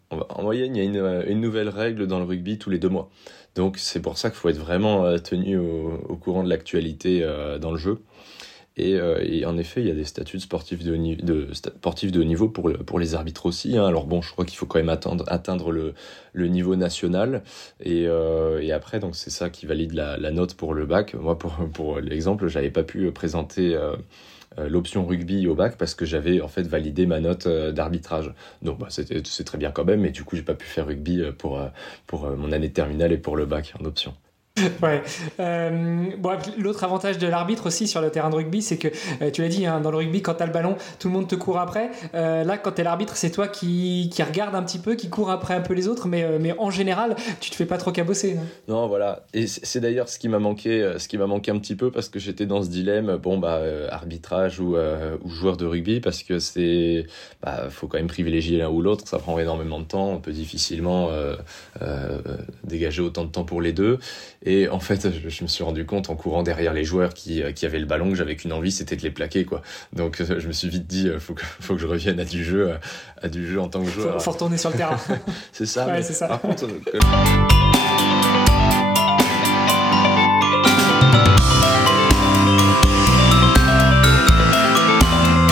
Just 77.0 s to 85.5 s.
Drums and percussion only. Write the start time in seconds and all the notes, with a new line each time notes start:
77.01 kick, closed hi-hat
77.26 closed hi-hat
77.50 kick, closed hi-hat
77.74 snare, closed hi-hat
77.98 closed hi-hat
78.22 closed hi-hat
78.46 kick, closed hi-hat
78.71 closed hi-hat
78.96 closed hi-hat
79.20 snare, closed hi-hat
79.45 closed hi-hat
79.69 closed hi-hat
80.66 snare
80.78 snare
81.01 mid tom
81.13 mid tom
81.26 floor tom
81.37 kick, crash
81.62 ride
81.87 ride
82.11 kick, snare, ride
82.34 ride
82.59 ride
82.83 kick, ride
83.07 ride
83.31 ride
83.55 kick, snare, ride
83.80 ride
84.04 ride
84.28 kick, ride
84.53 ride
84.77 ride
85.01 kick, snare, ride
85.25 ride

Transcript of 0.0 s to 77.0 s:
En moyenne, il y a une, une, nouvelle règle dans le rugby tous les deux mois. Donc c'est pour ça qu'il faut être vraiment euh, tenu au, courant de l'actualité euh, dans le jeu. Euh, et, en effet, il y a des statuts de sportifs de, sportifs de haut niveau pour, pour les arbitres aussi. Hein. Alors bon, je crois qu'il faut quand même atteindre, atteindre le, le niveau national. Et, euh, après, donc c'est ça qui valide la, note pour le bac. Moi, pour, pour l'exemple, j'avais pas pu présenter euh, euh, l'option rugby au bac parce que j'avais en fait validé ma note d'arbitrage. Donc bah, c'est très bien quand même, mais du coup j'ai pas pu faire rugby pour pour mon année terminale et pour le bac en option. ouais. Euh, bon, l'autre avantage de l'arbitre aussi sur le terrain de rugby, c'est que euh, tu l'as dit, hein, dans le rugby, quand t'as le ballon, tout le monde te court après. Euh, là, quand t'es l'arbitre, c'est toi qui, qui regarde un petit peu, qui court après un peu les autres, mais, mais en général, tu te fais pas trop cabosser. Non, non voilà. Et c'est d'ailleurs ce qui m'a manqué, manqué un petit peu parce que j'étais dans ce dilemme, bon bah arbitrage ou, ou joueur de rugby, parce que c'est, bah, faut quand même privilégier l'un ou l'autre. Ça prend énormément de temps. On peut difficilement dégager autant de temps pour les deux. En fait, je, me suis rendu compte en courant derrière les joueurs qui, euh, qui avaient le ballon que j'avais qu'une envie, c'était de les plaquer, quoi. Donc, euh, je me suis vite dit, euh, faut que, faut que je revienne à du jeu, à du jeu en tant que joueur. Faut, faut retourner sur le terrain. c'est ça. ça. Par contre,